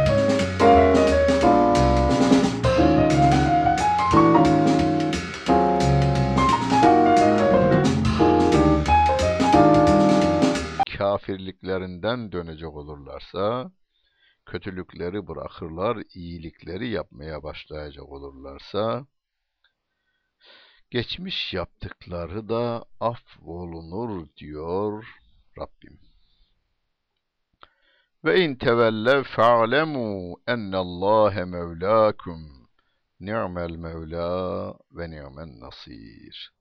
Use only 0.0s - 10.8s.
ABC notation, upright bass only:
X:1
M:4/4
L:1/8
Q:"Swing" 1/4=177
K:Bbmix
V:1 name="Upright bass" clef=bass
A,,2 _G,,2 _F,,2 E,,2 | B,,,2 C,,2 _C,,2 B,,,2 | [K:Ebdor] E,, z D,,2 E,,2 F,,2 | B,,2 A,,2 G,,2 F,, z |
E,,2 D,,2 C,,2 B,,,2 | G,,,2 A,,,2 G,,,2 F,,,2 | F,,2 =D,,2 E,,2 F,,2 | A,,2 =G,,2 F,, z E,,2 |]